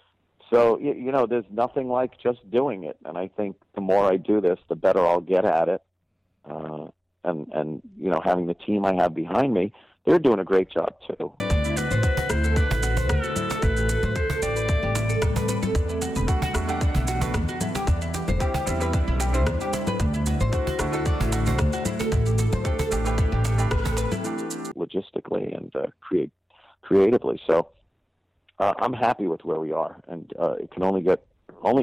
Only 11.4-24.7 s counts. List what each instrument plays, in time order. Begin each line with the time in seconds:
Already playing: ambient pad E4, clarinet D5
11.49 upright bass D2, ambient pad D3 A3 F#4, oud D4, kick, shaker
11.64 oud E4, shaker
11.77 oud F#4, clarinet B4, cajon slap, shaker
11.91 upright bass A1, oud C5, shaker
12.03 oud F#4, kick, shaker
12.17 oud F#4, cajon bass
12.30 upright bass D2, oud E4, clarinet C5, cross-stick, shaker
12.44 oud A4, shaker
12.56 oud D4, clarinet B4, kick, shaker
12.70 upright bass A1, oud E4, cajon bass
12.83 oud F#4, cajon slap, shaker
12.97 oud C5, cajon bass, shaker
13.09 upright bass D2, oud F#4, clarinet A4, kick, cross-stick, shaker
13.24 oud F#4, shaker
13.36 oud E4, low conga, shaker
13.50 oud A4, cajon slap, shaker
13.62 upright bass A1, ambient pad G3 C4, oud E4, clarinet B4, kick, shaker
13.77 oud G4, shaker
13.89 oud A4, cajon slap, shaker
14.03 upright bass A2, oud C5, low conga, shaker
14.16 oud A4, clarinet C5, kick, shaker
14.30 oud A4, cajon bass
14.42 upright bass A1, oud G4, clarinet D5, cajon slap, shaker
14.56 oud B4, shaker
14.68 oud E4, kick, shaker
14.83 upright bass A1, oud G4
14.95 oud E4, cajon slap, shaker
15.09 oud A4, shaker
15.22 upright bass A1, oud A4, kick, cross-stick, shaker
15.36 oud B4, cajon bass, cajon slap, shaker
15.48 oud B4, cajon slap, shaker
15.62 oud A4, low conga, shaker
15.75 upright bass E2, ambient pad E3 B3 F#5, oud D4, kick, shaker
15.89 oud E4, shaker
16.02 oud F#4, cajon slap, shaker
16.16 upright bass E1, oud B4, shaker
16.27 felt piano A3 D4 F#4, oud F#4, kick, shaker
16.42 oud F#4, cajon bass
16.53 upright bass E2, felt piano A3 D4 F#4, oud E4, cross-stick, shaker
16.67 felt piano A3 D4 F#5, oud G4, shaker
16.81 oud D4, kick, shaker
16.95 upright bass B1, oud E4, cajon bass
17.08 oud F#4, cajon slap, shaker
17.21 felt piano A3 D4 F#4, oud B4, cajon bass, shaker
17.34 upright bass E2, oud D4, kick, cross-stick, shaker
17.48 oud F#4, shaker
17.61 oud E4, low conga, shaker
17.75 oud G4, cajon slap, shaker
17.87 upright bass E2, ambient pad G3 C4 D4 E4, oud D4, kick, shaker
18.02 oud E4, shaker
18.14 oud G4, cajon slap, shaker
18.28 upright bass E1, oud C5, low conga, shaker
18.39 felt piano G3 C4 E4, oud G4, kick, shaker
18.54 oud G4, cajon bass
18.66 upright bass E2, felt piano G3 C4 E4, oud E4, cajon slap, shaker
18.80 felt piano G3 C4 E4, oud B4, shaker
18.93 oud D4, kick, shaker
19.08 upright bass B1, oud E4
19.20 oud G4, cajon slap, shaker
19.33 felt piano G3 C4 E4, oud C5, shaker
19.47 upright bass E2, oud D4, kick, cross-stick, shaker
19.61 oud G4, cajon slap, shaker
19.73 oud E4, cajon slap, shaker
19.87 oud B4, low conga, shaker
20.00 upright bass D2, ambient pad D3 A3 F#4, oud D4, kick, shaker
20.14 oud E4, shaker
20.26 oud F#4, cajon slap, shaker
20.40 upright bass A1, oud C5, shaker
20.52 felt piano A3 D4 F#4, oud F#4, kick, shaker
20.67 oud F#4, cajon bass
20.78 upright bass D2, felt piano A3 D4 F#4, oud E4, cross-stick, shaker
20.92 felt piano A3 D4 F#4, oud A4, shaker
21.06 oud D4, kick, shaker
21.20 upright bass A1, oud E4, cajon bass
21.32 oud F#4, cajon slap, shaker
21.46 felt piano A3 D4 F#4, oud C5, cajon bass, shaker
21.59 upright bass D2, oud D4, kick, cross-stick, shaker
21.73 oud F#4, shaker
21.85 oud E4, low conga, shaker
21.99 oud A4, cajon slap, shaker
22.12 upright bass A1, ambient pad C4 G4, oud E4, kick, shaker
22.26 oud G4, shaker
22.38 oud A4, cajon slap, shaker
22.53 upright bass A2, oud C5, low conga, shaker
22.64 felt piano A3 D4 G4, oud A4, kick, shaker
22.79 oud A4, cajon bass, shaker
22.91 upright bass A1, felt piano A3 D4 G4, oud G4, cajon slap, shaker
23.05 felt piano A3 D4 G4, oud B4, shaker
23.18 oud E4, kick, shaker
23.32 upright bass A1, oud G4
23.45 oud A4, cajon slap, shaker
23.57 felt piano A3 D4 G4, oud B4, shaker
23.71 upright bass A1, oud B4, kick, cross-stick, shaker
23.85 oud A4, cajon bass, cajon slap, shaker
23.97 oud B4, cajon slap, shaker
24.12 oud E4, low conga, shaker
24.22 felt piano E3 A3 D4 G4, ambient pad E3 B3 G4 F#5, singing bowl E4, shaker
24.38 shaker
24.51 shaker
24.65 shaker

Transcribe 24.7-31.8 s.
logistically and uh, create creatively. So uh, I'm happy with where we are, and uh, it can only get only